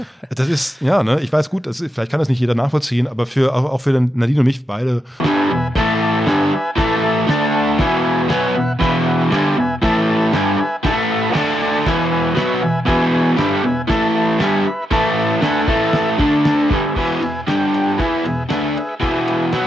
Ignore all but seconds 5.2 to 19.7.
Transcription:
5.24 overdriven electric guitar G2 D3 G3, transistor combo organ B4 E5 G#5, snare, crash
5.49 overdriven electric guitar E2 B2, transistor combo organ B4 E5 G#5
5.75 overdriven electric guitar A2 E3 A3, transistor combo organ A4 E5 A5, kick, snare, crash
6.01 transistor combo organ A4 E5 A5
6.26 overdriven electric guitar G2 D3 G3, transistor combo organ B4 E5 G#5, snare, crash
6.52 transistor combo organ B4 E5 G#5, muted overdriven electric guitar stroke
6.76 overdriven electric guitar A2 E3 A3, transistor combo organ A4 E5 A5, kick, snare, crash
7.03 transistor combo organ A4 E5 A5
7.27 overdriven electric guitar D3 A3 D4, transistor combo organ A4 D5 A5, snare, crash
7.55 transistor combo organ A4 D5 A5
7.78 overdriven electric guitar E2 B2 E3, transistor combo organ B4 E5 G#5, kick, snare, crash
8.04 transistor combo organ B4 E5 G#5
8.29 overdriven electric guitar B2 F#3 B3, transistor combo organ B4 E5 G#5, snare, crash
8.54 overdriven electric guitar E2 B2, transistor combo organ B4 E5 F#5
8.79 overdriven electric guitar E2 B2 E3, transistor combo organ B4 E5 B5, kick, snare, crash
9.05 transistor combo organ B4 E5 F#5
9.30 overdriven electric guitar G2 D3 G3, transistor combo organ B4 E5 G#5, snare, crash
9.56 overdriven electric guitar E2 B2, transistor combo organ B4 E5 G#5
9.82 overdriven electric guitar A2 E3 A3, transistor combo organ A4 E5 A5, kick, snare, crash
10.09 transistor combo organ A4 E5 A5
10.32 overdriven electric guitar G2 D3 G3, transistor combo organ B4 E5 G#5, snare, crash
10.58 transistor combo organ B4 E5 G#5, muted overdriven electric guitar stroke
10.83 overdriven electric guitar A2 E3 A3, transistor combo organ A4 E5 A5, kick, snare, crash
11.11 transistor combo organ A4 E5 B5
11.33 overdriven electric guitar D3 A3 D4, transistor combo organ A4 D5, snare, crash
11.38 transistor combo organ A5
11.62 transistor combo organ A4 D5 A5
11.86 overdriven electric guitar E2 B2 E3, transistor combo organ B4 E5 G#5, kick, snare, crash
12.11 transistor combo organ B4 E5 G#5
12.35 overdriven electric guitar B2 F#3 B3, transistor combo organ B4 E5 B5, snare, crash
12.61 overdriven electric guitar E2 B2, transistor combo organ B4 E5 G#5
12.85 overdriven electric guitar E2 B2 E3, transistor combo organ B4 E5 G#5, kick, snare, crash
13.12 transistor combo organ B4 E5 G#5
13.37 overdriven electric guitar G2 D3 G3, transistor combo organ B4 E5 B5, snare, crash
13.64 overdriven electric guitar E2 B2, transistor combo organ B4 E5 G#5
13.87 overdriven electric guitar A2 E3 A3, transistor combo organ A4 E5 A5, kick, snare, crash
14.14 transistor combo organ A4 E5 A5
14.39 overdriven electric guitar G2 D3 G3, transistor combo organ B4 E5, snare, crash
14.43 transistor combo organ G#5
14.65 transistor combo organ B4 E5 B5, muted overdriven electric guitar stroke
14.91 overdriven electric guitar A2 E3 A3, transistor combo organ A4 E5 A5, kick, snare, crash
15.17 transistor combo organ A4 E5 A5
15.41 overdriven electric guitar D3 A3 D4, transistor combo organ B4 E5 G#5, snare, crash
15.67 overdriven electric guitar A2 E3 A3, transistor combo organ A4 E5 A5, kick
15.93 snare, crash
16.18 overdriven electric guitar D3 A3 D4, transistor combo organ A4 D5 A5, kick
16.45 snare, crash
16.69 overdriven electric guitar G2 D3 G3, transistor combo organ B4 E5, kick
16.74 transistor combo organ G#5
16.96 overdriven electric guitar E2 B2 E3, transistor combo organ B4 E5 G#5, kick, crash
17.21 overdriven electric guitar E2 B2, transistor combo organ B4 E5 G#5, ride
17.47 overdriven electric guitar G2 D3 G3, transistor combo organ G4 D5 G5, snare, ride
17.73 transistor combo organ G4 D5 G5, ride
17.98 overdriven electric guitar E3 B3 E4, transistor combo organ G#4 B4 E5, kick, ride
18.25 overdriven electric guitar E2 B2, transistor combo organ G#4 B4 E5, ride
18.49 overdriven electric guitar D3 A3 D4, transistor combo organ G#4 B4 E5, snare, ride
18.75 transistor combo organ G#4 B4 E5, muted overdriven electric guitar stroke, ride
19.00 overdriven electric guitar E2 B2 E3, transistor combo organ G#4 B4 E5, kick, ride
19.27 transistor combo organ G#4 B4 E5, ride
19.52 overdriven electric guitar B2 F#3 B3, transistor combo organ F#4 B4 F#5, snare, ride

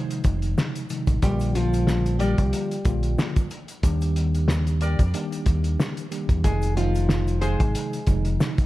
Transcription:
Already playing: tine electric piano C3 D#3 F3 G#3 D#4
0.11 closed hi-hat, shaker
0.24 fingered electric bass F1, kick, closed hi-hat, shaker
0.42 closed hi-hat, shaker
0.58 snare, shaker
0.76 closed hi-hat, shaker
0.89 tine electric piano C3 D#3 F3 G#3 D#4, closed hi-hat, shaker
1.07 fingered electric bass A1, kick, closed hi-hat, shaker
1.22 fingered electric bass A#1, tine electric piano D3 F3 G3 A#3 F4, nylon-string guitar G3 G4, kick, closed hi-hat, shaker
1.40 closed hi-hat, shaker
1.55 tine electric piano D3 F3 G3 A#3 F4, nylon-string guitar F3 F4, closed hi-hat, shaker
1.73 closed hi-hat, shaker
1.87 snare, shaker
2.06 closed hi-hat, shaker
2.19 nylon-string guitar G3 G4, horn section G4 A#4 D5, closed hi-hat, shaker
2.38 fingered electric bass C2, kick, closed hi-hat, shaker
2.53 closed hi-hat, shaker
2.71 closed hi-hat, shaker
2.85 fingered electric bass A#1, tine electric piano D3 F3 G3 A#3 F4, kick, closed hi-hat, shaker
3.03 closed hi-hat, shaker
3.19 snare, shaker
3.36 kick, closed hi-hat, shaker
3.50 closed hi-hat, shaker
3.68 closed hi-hat, shaker
3.83 fingered electric bass D#2, tine electric piano D#3 G3 A#3 D4 G4, kick, closed hi-hat, shaker
4.01 closed hi-hat, shaker
4.16 closed hi-hat, shaker
4.34 closed hi-hat, shaker
4.48 snare, shaker
4.67 closed hi-hat, shaker
4.81 horn section G4 A#4 D5, closed hi-hat, shaker
4.99 fingered electric bass F2, kick, closed hi-hat, shaker
5.14 tine electric piano D#3 G3 A#3 D4 G4, closed hi-hat, shaker
5.32 closed hi-hat, shaker
5.46 fingered electric bass D#2, kick, closed hi-hat, shaker
5.64 closed hi-hat, shaker
5.80 snare, shaker
5.97 closed hi-hat, shaker
6.11 tine electric piano D#3 G3 A#3 D4 G4, closed hi-hat, shaker
6.29 fingered electric bass E2, kick, closed hi-hat, shaker
6.44 fingered electric bass F1, tine electric piano C3 D#3 F3 G#3 D#4, nylon-string guitar G#3 G#4, kick, closed hi-hat, shaker
6.62 closed hi-hat, shaker
6.76 tine electric piano C3 D#3 F3 G#3 D#4, nylon-string guitar F3 F4, closed hi-hat, shaker
6.95 closed hi-hat, shaker
7.09 snare, shaker
7.27 closed hi-hat, shaker
7.42 nylon-string guitar G#3 G#4, horn section F4 G#4 C5, closed hi-hat, shaker
7.60 fingered electric bass G#1, kick, closed hi-hat, shaker
7.75 closed hi-hat, shaker
7.93 closed hi-hat, shaker
8.07 fingered electric bass F1, tine electric piano C3 D#3 F3 G#3 D#4, kick, closed hi-hat, shaker
8.25 closed hi-hat, shaker
8.40 snare, shaker
8.58 kick, closed hi-hat, shaker

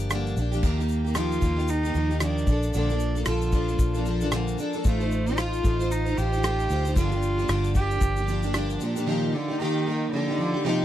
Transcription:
Already playing: fingered electric bass G1, cello G3, steel-string acoustic guitar A#3 D4 G4
0.10 steel-string acoustic guitar G2 D3 F3 A#3 D4 G4, cross-stick, shaker
0.27 shaker
0.36 fingered electric bass A#1, steel-string acoustic guitar F3 A#3 D4 G4, shaker
0.52 steel-string acoustic guitar F3 A#3 D4 G4, shaker
0.63 fingered electric bass D#2, steel-string acoustic guitar D#3 F3 A#3 D#4 G4, cello A#3, kick, crash, shaker
0.78 steel-string acoustic guitar A#3 D#4 G4, shaker
0.89 shaker
0.91 shaker
1.04 steel-string acoustic guitar A#3 D#4 G4, shaker
1.15 steel-string acoustic guitar D#3 F3 A#3, cross-stick, shaker
1.16 steel-string acoustic guitar D#4 G4, cello F4, shaker
1.32 shaker
1.41 fingered electric bass D#2, steel-string acoustic guitar F3 A#3 D#4, kick, shaker
1.43 steel-string acoustic guitar G4, shaker
1.57 steel-string acoustic guitar A#3 D#4 G4, shaker
1.68 cello D#4, shaker
1.70 shaker
1.83 steel-string acoustic guitar A#3 D#4 G4, shaker
1.93 fingered electric bass D#2, steel-string acoustic guitar F3 A#3 D#4 G4, shaker
2.09 steel-string acoustic guitar A#3 D#4 G4, shaker
2.20 steel-string acoustic guitar D#3 F3 A#3 D#4 G4, cello D4, cross-stick, shaker
2.38 shaker
2.47 fingered electric bass A#1, steel-string acoustic guitar F3 A#3 D4 A4, kick, shaker
2.63 shaker
2.73 fingered electric bass A#1, steel-string acoustic guitar A#2 D3 F3 A#3 D4 A4, cello D4, shaker
2.89 steel-string acoustic guitar F3 A#3 D4 A4, shaker
2.99 shaker
3.15 steel-string acoustic guitar F3 A#3 D4 A4, shaker
3.25 fingered electric bass A#1, steel-string acoustic guitar A#2 D3 F3 A#3 D4 A4, cello F4, cross-stick, shaker
3.42 shaker
3.52 steel-string acoustic guitar F3 A#3 D4 A4, kick, shaker
3.68 steel-string acoustic guitar F3 A#3 D4 A4, shaker
3.79 fingered electric bass A#1, kick, shaker
3.94 steel-string acoustic guitar F3 A#3 D4 A4, shaker
4.05 steel-string acoustic guitar F3 A#3 D4 A4, shaker
4.21 steel-string acoustic guitar F3 A#3 D4 A4, shaker
4.31 steel-string acoustic guitar A#2 D3 F3 A#3 D4 A4, cross-stick, shaker
4.48 shaker
4.58 steel-string acoustic guitar F3 A#3 D4 A4, shaker
4.73 steel-string acoustic guitar A#3 D4 A4, shaker
4.78 steel-string acoustic guitar F3
4.84 fingered electric bass A1, steel-string acoustic guitar A3 D#4 F4 C5, cello A3, kick, shaker
5.00 steel-string acoustic guitar D#4 F4 C5, shaker
5.11 shaker
5.26 steel-string acoustic guitar D#4 F4 C5, shaker
5.37 steel-string acoustic guitar A3 D#4 F4 C5, cello F4, cross-stick, shaker
5.53 shaker
5.63 fingered electric bass A1, steel-string acoustic guitar A3 D#4 F4 C5, kick, shaker
5.79 steel-string acoustic guitar D#4 F4 C5, shaker
5.91 cello D#4, shaker
6.06 steel-string acoustic guitar D#4 F4 C5, shaker
6.16 fingered electric bass A1, steel-string acoustic guitar A3 D#4 F4 C5, cello G4, shaker
6.32 steel-string acoustic guitar D#4 F4 C5, shaker
6.43 steel-string acoustic guitar A3 D#4 F4 C5, cross-stick, shaker
6.60 cross-stick, shaker
6.70 fingered electric bass D2, steel-string acoustic guitar A3 D#4 F4 C5, shaker
6.85 steel-string acoustic guitar F4 C5, shaker
6.87 steel-string acoustic guitar D#4, shaker
6.95 fingered electric bass G1, steel-string acoustic guitar G2 D3 F3 A#3 D4 G4, cello F4, kick, shaker
7.11 steel-string acoustic guitar F3 A#3 D4 G4, shaker
7.22 shaker
7.38 steel-string acoustic guitar F3 A#3 D4 G4, shaker
7.49 fingered electric bass G1, steel-string acoustic guitar G2 D3 F3 A#3 D4 G4, cross-stick, shaker
7.64 shaker
7.74 steel-string acoustic guitar F3 A#3 D4 G4, cello G4, kick, shaker
7.91 steel-string acoustic guitar F3 A#3 D4 G4, shaker
8.01 fingered electric bass G1, kick, shaker
8.16 steel-string acoustic guitar F3 A#3 D4 G4, shaker
8.27 steel-string acoustic guitar F3 A#3 D4 G4, shaker
8.43 steel-string acoustic guitar F3 A#3 D4 G4, shaker
8.53 steel-string acoustic guitar G2 D3 F3 A#3 D4 G4, cross-stick, shaker
8.70 shaker
8.79 cello A#2, steel-string acoustic guitar F3 A#3 D4 G4, shaker
8.95 steel-string acoustic guitar F3 A#3 D4 G4, shaker
9.06 steel-string acoustic guitar D#3 F3 A#3 D#4 G4
9.32 cello D3, steel-string acoustic guitar F3 A#3 D#4 G4
9.48 steel-string acoustic guitar A#3 D#4 G4
9.60 steel-string acoustic guitar D#3 F3 A#3 D#4 G4, cello D#3
9.86 steel-string acoustic guitar F3 A#3 D#4 G4
10.12 cello D3, steel-string acoustic guitar F3 A#3 D#4 G4
10.28 steel-string acoustic guitar A#3 D#4 G4
10.38 steel-string acoustic guitar F3 A#3 D#4 G4
10.54 steel-string acoustic guitar A#3 D#4 G4
10.64 cello C3, steel-string acoustic guitar D#3 F3 A#3 D#4 G4

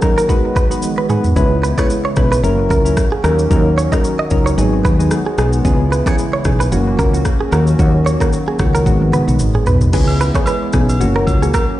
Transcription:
Already playing: analog synth pad D#3 F#3 A#3 C#4 F#4
0.02 synth keys F#3 C#4 D#4 A#4, kick, cross-stick, shaker
0.18 clean electric guitar A#4, shaker
0.28 synth keys G#3 D#4 F#4 B4, analog synth pad G#3, kick, shaker
0.56 clean electric guitar B4, kick, shaker
0.70 synth keys G#3 D#4 F#4 B4, shaker
0.82 high tom, shaker
0.98 clean electric guitar B4
1.09 synth keys G#3 D#4 F#4 B4, clean electric guitar G#4, mid tom, shaker
1.24 floor tom, shaker
1.36 fretless electric bass C#2, synth keys G#3 C#4 E4 B4, analog synth pad G#3 E4, kick, shaker
1.63 clean electric guitar B4, shaker
1.77 synth keys G#3 C#4 E4 B4, clean electric guitar C#5, kick, cross-stick, shaker
1.90 shaker
2.05 clean electric guitar C#5
2.16 fretless electric bass B1, synth keys G#3 C#4 E4 B4, kick, cross-stick, shaker
2.32 clean electric guitar B4, shaker
2.43 fretless electric bass F#1, synth keys F#3 C#4 E4 A#4, analog synth pad F#3 A#3 C#4 F#4, shaker
2.70 fretless electric bass C#2, clean electric guitar A#4, kick, shaker
2.85 synth keys F#3 C#4 E4 A#4, shaker
2.97 kick, cross-stick, shaker
3.12 clean electric guitar G#4
3.23 fretless electric bass D#2, analog synth pad D#3, synth keys F#3 C#4 D#4 A#4, clean electric guitar A#4, cross-stick, shaker
3.39 shaker
3.50 fretless electric bass D#2, synth keys F#3 C#4 D#4 A#4, kick, shaker
3.78 clean electric guitar C#5, shaker
3.92 synth keys F#3 C#4 D#4 A#4, clean electric guitar D#5, kick, cross-stick, shaker
4.04 shaker
4.19 clean electric guitar D#5
4.30 fretless electric bass C#2, synth keys F#3 C#4 D#4 A#4, kick, shaker
4.46 clean electric guitar C#5, shaker
4.57 fretless electric bass G#1, synth keys F#3 B3 D#4 G#4, analog synth pad G#3 B3, shaker
4.85 fretless electric bass D#2, clean electric guitar B4, kick, shaker
4.99 synth keys F#3 B3 D#4 G#4, shaker
5.11 cross-stick, shaker
5.26 clean electric guitar G#4
5.38 fretless electric bass B1, synth keys F#3 B3 D#4 G#4, clean electric guitar G#4, cross-stick, shaker
5.53 shaker
5.65 fretless electric bass C#2, analog synth pad C#3 E3 E4, synth keys E3 B3 C#4 G#4, kick, shaker
5.92 clean electric guitar B4, shaker
6.06 synth keys E3 B3 C#4 G#4, clean electric guitar C#5, kick, cross-stick, shaker
6.18 shaker
6.33 clean electric guitar C#5
6.45 fretless electric bass B1, synth keys E3 B3 C#4 G#4, kick, cross-stick, shaker
6.60 clean electric guitar B4, shaker
6.72 fretless electric bass F#1, synth keys E3 A#3 C#4 F#4, analog synth pad F#3 A#3 C#4 F#4, shaker
6.99 fretless electric bass C#2, clean electric guitar A#4, kick, shaker
7.13 synth keys E3 A#3 C#4 F#4, shaker
7.25 kick, cross-stick, shaker
7.41 clean electric guitar G#4
7.52 fretless electric bass D#2, synth keys D#3 A#3 C#4 F#4, analog synth pad D#3 F#3 A#3, clean electric guitar A#4, cross-stick, shaker
7.67 shaker
7.79 fretless electric bass D#2, synth keys D#3 A#3 C#4 F#4, kick, shaker
8.06 clean electric guitar C#5, shaker
8.20 synth keys D#3 A#3 C#4 F#4, clean electric guitar A#4, kick, cross-stick, shaker
8.33 shaker
8.48 clean electric guitar G#4
8.59 fretless electric bass C#2, synth keys D#3 A#3 C#4 F#4, kick, cross-stick, shaker
8.75 clean electric guitar A#4, shaker
8.86 fretless electric bass G#1, synth keys D#3 G#3 B3 F#4, analog synth pad G#3 B3, kick, high tom, shaker
9.01 high tom
9.13 clean electric guitar B4, mid tom, shaker
9.27 fretless electric bass B1, synth keys D#3 G#3 B3 F#4, mid tom, shaker
9.39 fretless electric bass G#1, mid tom, shaker
9.54 clean electric guitar G#4, mid tom
9.66 fretless electric bass B1, clean electric guitar B4, floor tom, shaker
9.81 floor tom, shaker
9.93 fretless electric bass C#2, analog synth pad C#3 E3 G#3 B3 E4, synth keys E3 B3 C#4 G#4, clean electric guitar G#4, kick, crash, shaker
10.08 high agogo
10.21 clean electric guitar B4, shaker
10.34 synth keys E3 B3 C#4 G#4, clean electric guitar C#5, kick, cross-stick, shaker
10.46 clean electric guitar B4, high agogo, shaker
10.73 fretless electric bass B1, synth keys E3 B3 C#4 G#4, kick, cross-stick, shaker
10.89 high agogo, shaker
11.00 fretless electric bass F#1, synth keys E3 A#3 C#4 F#4, analog synth pad F#3 A#3 C#4, shaker
11.16 clean electric guitar A#4
11.27 fretless electric bass C#2, kick, high agogo, shaker
11.42 synth keys E3 A#3 C#4 F#4, clean electric guitar G#4, shaker
11.54 clean electric guitar A#4, kick, cross-stick, high agogo, shaker

